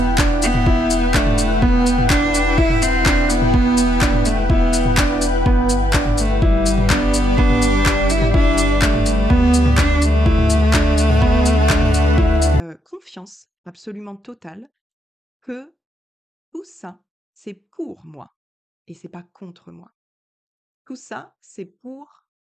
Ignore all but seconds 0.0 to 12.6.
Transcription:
0.00 5.44 E1 medium
0.00 0.18 B3 medium
0.00 5.42 E4 medium
0.00 9.26 B4 medium
0.00 5.42 F#5 medium
0.00 5.42 G5 loud
0.18 0.44 D4 medium
0.18 kick loud
0.18 clap loud
0.42 1.17 B3 loud
0.42 shaker medium
0.54 mid tom medium
0.66 0.92 E4 medium
0.66 kick loud
0.90 shaker medium
1.14 1.64 A3 medium
1.14 1.39 D4 medium
1.14 kick loud
1.14 clap loud
1.26 mid tom medium
1.38 shaker medium
1.62 1.87 B3 medium
1.62 2.10 B3 loud
1.62 kick loud
1.86 shaker medium
1.98 mid tom medium
2.10 2.35 D4 medium
2.10 2.59 D4 loud
2.10 kick loud
2.10 clap loud
2.34 shaker medium
2.58 2.84 E4 loud
2.58 2.83 E4 medium
2.58 kick loud
2.70 mid tom medium
2.82 3.31 C4 loud
2.82 shaker medium
3.06 3.31 D4 medium
3.06 kick loud
3.06 clap medium
3.30 4.27 B3 loud
3.30 shaker medium
3.42 mid tom medium
3.54 3.79 B3 loud
3.54 kick loud
3.77 shaker medium
4.01 4.27 D4 medium
4.01 kick loud
4.01 clap medium
4.13 mid tom medium
4.25 4.49 A3 medium
4.25 shaker medium
4.49 5.18 B3 medium
4.49 4.75 E4 medium
4.49 kick loud
4.73 shaker medium
4.85 mid tom medium
4.97 5.23 D4 medium
4.97 kick loud
4.97 clap loud
5.22 shaker medium
5.46 9.27 G1 medium
5.46 9.26 G3 medium
5.46 5.71 B3 medium
5.46 9.26 G4 medium
5.46 9.26 D5 medium
5.46 kick loud
5.69 shaker medium
5.93 6.19 D4 medium
5.93 kick loud
5.93 clap medium
6.06 mid tom medium
6.18 6.35 A3 medium
6.18 shaker medium
6.35 6.44 A3 medium
6.42 6.92 G3 medium
6.42 6.67 E4 medium
6.42 kick loud
6.66 shaker medium
6.78 mid tom medium
6.90 7.39 B3 medium
6.90 7.15 D4 medium
6.90 kick medium
6.90 clap medium
7.14 shaker medium
7.38 7.64 B3 loud
7.38 8.12 D4 loud
7.38 kick loud
7.50 mid tom medium
7.62 shaker medium
7.86 8.11 D4 medium
7.86 kick medium
7.86 clap medium
8.10 8.34 E4 medium
8.10 shaker medium
8.22 mid tom medium
8.34 8.84 D4 loud
8.34 8.59 E4 medium
8.34 kick loud
8.58 shaker medium
8.82 9.32 A3 medium
8.82 9.07 D4 medium
8.82 kick loud
8.82 clap loud
8.94 mid tom medium
9.06 shaker medium
9.30 12.60 D2 medium
9.30 9.55 B3 loud
9.30 9.80 B3 loud
9.30 12.60 D4 medium
9.30 12.60 A4 medium
9.30 12.60 B4 medium
9.30 12.60 F#5 loud
9.30 kick loud
9.54 shaker medium
9.66 mid tom medium
9.78 10.03 D4 medium
9.78 10.04 D4 loud
9.78 kick loud
9.78 clap medium
10.02 12.60 A3 loud
10.02 shaker medium
10.26 10.51 E4 medium
10.26 kick loud
10.38 mid tom medium
10.50 shaker medium
10.74 10.99 D4 medium
10.74 kick medium
10.74 clap medium
10.98 shaker medium
11.10 mid tom medium
11.22 11.47 B3 loud
11.22 kick loud
11.46 shaker medium
11.70 11.95 D4 medium
11.70 kick loud
11.70 clap medium
11.82 mid tom medium
11.94 shaker medium
12.18 12.43 E4 medium
12.18 kick loud
12.42 shaker medium
12.54 mid tom medium

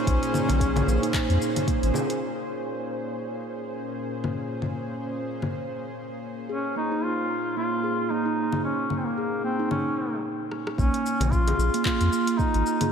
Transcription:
0.00 10.25 A#2 medium
0.00 10.25 A#3 medium
0.00 1.41 C#4 loud
0.00 10.25 C#4 medium
0.00 10.25 G#4 medium
0.00 10.25 C5 medium
0.07 0.18 A#1 loud
0.07 kick loud
0.07 closed hi-hat medium
0.07 shaker soft
0.23 closed hi-hat soft
0.23 shaker soft
0.33 0.59 A#3 medium
0.33 low conga medium
0.33 shaker medium
0.49 0.82 A#1 medium
0.49 closed hi-hat soft
0.49 frame drum medium
0.49 shaker soft
0.60 0.86 G#4 medium
0.60 kick loud
0.60 closed hi-hat medium
0.60 shaker soft
0.76 closed hi-hat soft
0.76 frame drum medium
0.76 low conga medium
0.76 shaker soft
0.87 0.98 A#1 loud
0.87 1.02 A#3 medium
0.87 shaker medium
1.02 1.13 D#4 loud
1.02 closed hi-hat soft
1.02 shaker soft
1.14 kick loud
1.14 clap medium
1.14 closed hi-hat medium
1.14 shaker soft
1.29 1.37 F2 loud
1.29 closed hi-hat soft
1.29 shaker soft
1.42 shaker medium
1.56 closed hi-hat soft
1.56 low conga medium
1.56 shaker soft
1.67 1.93 A#3 medium
1.67 kick loud
1.67 closed hi-hat medium
1.67 shaker soft
1.83 1.91 G#1 medium
1.83 closed hi-hat soft
1.83 shaker soft
1.94 2.20 G#4 medium
1.94 frame drum medium
1.94 shaker medium
2.10 closed hi-hat medium
2.10 shaker soft
4.24 low conga medium
4.62 low conga medium
5.42 low conga medium
6.49 6.75 C#4 medium
6.49 6.75 G#4 medium
6.76 6.91 A#3 medium
6.76 7.05 D#4 medium
6.92 7.03 D#4 medium
7.04 7.56 F4 loud
7.57 7.82 A#3 medium
7.57 8.12 F4 loud
7.84 8.09 G#4 medium
8.10 8.25 A#3 medium
8.10 8.63 D#4 medium
8.26 8.37 D#4 medium
8.52 low conga medium
8.64 9.00 C#4 medium
8.90 9.16 A#3 medium
8.90 low conga medium
8.99 9.08 C4 medium
9.06 9.43 A#3 medium
9.18 9.43 G#4 medium
9.44 9.59 A#3 medium
9.44 9.69 C4 medium
9.59 9.70 D#4 medium
9.71 10.21 C#4 medium
9.71 low conga medium
10.51 cross-stick medium
10.67 cross-stick medium
10.78 10.89 A#1 loud
10.78 10.93 A#3 medium
10.78 11.33 C#4 loud
10.78 kick loud
10.78 shaker soft
10.94 closed hi-hat soft
11.06 shaker medium
11.20 11.53 A#1 medium
11.20 closed hi-hat medium
11.20 frame drum medium
11.20 shaker soft
11.31 11.84 F4 loud
11.31 kick loud
11.31 shaker soft
11.47 11.73 G#4 medium
11.47 closed hi-hat soft
11.47 frame drum medium
11.58 11.69 A#1 loud
11.58 shaker medium
11.74 11.84 A#3 loud
11.74 closed hi-hat medium
11.74 shaker soft
11.85 12.39 F4 loud
11.85 11.95 F4 medium
11.85 kick loud
11.85 clap medium
11.85 shaker soft
12.00 12.09 F2 loud
12.00 closed hi-hat soft
12.00 shaker soft
12.13 12.27 A#3 medium
12.13 shaker medium
12.27 closed hi-hat medium
12.27 shaker soft
12.38 12.91 D#4 loud
12.38 kick loud
12.38 shaker soft
12.54 12.63 G#1 medium
12.54 closed hi-hat soft
12.66 shaker medium
12.81 12.91 G#4 medium
12.81 closed hi-hat medium
12.81 low conga medium
12.81 shaker soft

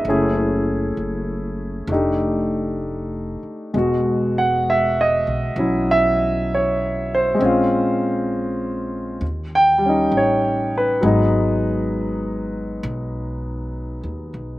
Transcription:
0.00 0.16 E5 medium
0.05 0.93 F#1 medium
0.05 1.87 A3 soft
0.05 1.91 C#4 soft
0.10 1.91 E4 soft
0.10 1.91 G#4 medium
0.97 1.85 F#1 medium
1.87 3.38 F1 medium
1.87 3.73 A3 soft
1.87 3.74 D4 soft
1.92 3.75 D#4 soft
1.92 3.76 G4 soft
3.43 muted upright bass stroke soft
3.74 5.23 E1 medium
3.74 7.40 B2 soft
3.74 7.33 G#3 soft
3.78 7.42 F#4 soft
4.38 4.66 F#5 medium
4.70 4.97 E5 medium
5.01 5.30 D#5 medium
5.27 5.55 B1 medium
5.56 7.35 B1 medium
5.56 7.40 F#3 soft
5.56 7.40 C#4 soft
5.60 7.41 E4 soft
5.91 6.46 E5 medium
6.54 7.08 C#5 medium
7.15 7.99 C5 medium
7.35 9.19 G#3 medium
7.35 9.21 C4 medium
7.41 9.18 A#1 medium
7.41 9.23 C#4 soft
7.45 9.24 F4 medium
9.21 10.08 D#2 medium
9.55 10.10 G5 medium
9.78 11.01 G3 soft
9.86 11.04 C#4 soft
9.86 11.04 D#4 soft
10.12 10.99 A1 medium
10.17 10.71 C#5 medium
10.78 11.61 B4 medium
11.01 12.79 G#1 medium
11.01 14.59 F#3 medium
11.01 14.59 G#3 soft
11.01 14.59 B3 soft
11.06 14.59 D#4 medium
12.83 14.00 B1 medium
14.04 14.32 D#2 medium
14.34 14.59 B1 medium

